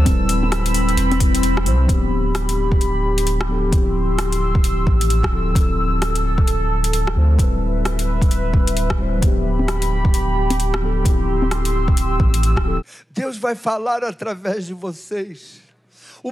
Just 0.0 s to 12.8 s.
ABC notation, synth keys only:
X:1
M:4/4
L:1/8
Q:"Swing 16ths" 1/4=131
K:Gmix
V:1 name="Synth keys"
[G,CEB]4- [G,CEB] [G,CEB]2 [G,CEc] | [F,B,DG]6- [F,B,DG] [F,B,DA] | [F,CEG]6- [F,CEG] [F,CEA] | [F,CEA]6- [F,CEA] [F,CEc] |
[G,CEB]4- [G,CEB] [G,CEB]2 [G,CEc] | [F,B,DG]6- [F,B,DG] [F,B,DA] | [F,CEG]6- [F,CEG] [F,CEA] |]